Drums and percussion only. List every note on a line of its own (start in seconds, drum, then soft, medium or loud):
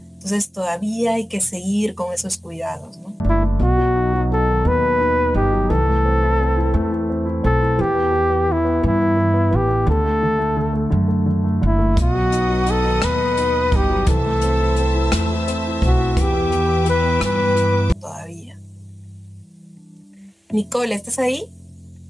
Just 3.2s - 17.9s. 11.97 kick medium
11.97 closed hi-hat medium
12.32 closed hi-hat soft
12.66 closed hi-hat soft
13.02 cross-stick medium
13.02 closed hi-hat medium
13.37 closed hi-hat soft
13.72 kick medium
13.72 closed hi-hat soft
14.07 kick medium
14.07 closed hi-hat medium
14.41 closed hi-hat soft
14.76 closed hi-hat soft
15.12 cross-stick medium
15.12 closed hi-hat medium
15.48 closed hi-hat soft
15.82 kick medium
15.82 closed hi-hat soft
16.17 kick medium
16.17 closed hi-hat medium
16.52 closed hi-hat soft
16.86 closed hi-hat soft
17.21 cross-stick medium
17.21 closed hi-hat medium
17.57 closed hi-hat soft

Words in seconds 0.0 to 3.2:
Entonces todavía hay que seguir con esos cuidados, ¿no?